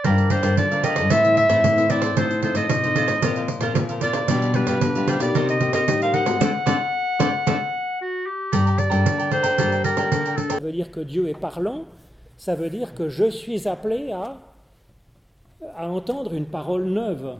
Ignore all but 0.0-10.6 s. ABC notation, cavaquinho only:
X:1
M:4/4
L:1/16
Q:1/4=113
K:Gm
V:1 name="Cavaquinho"
[GBdf]2 [GBdf] [GBdf] z [Bdf] [GBdf] [Bdf] [=EAc=e] [Ace]2 [EAce] z [Ace] [EAce] [Ace] | [FAce]2 [FAce] [FAce] z [Ace] [FAce] [Ace] [FBcf] [Bcf]2 [FBcf] z [Bcf] [FBcf] [Bcf] | [DG=Bf]2 [DGBf] [DGBf] z [GBf] [DGBf] [GBf] [E_Bce] [Bce]2 [EBce] z [Bce] [EBce] [Bce] | [Acd]2 [Acd]2 z2 [Acd]2 [Acd]2 z6 |
[Adgb] [dgb] z [dgb]2 [dgb] [Adgb] [dgb] [Adgb] [dgb] [Adgb] [dgb]2 [dgb] z [dgb] |]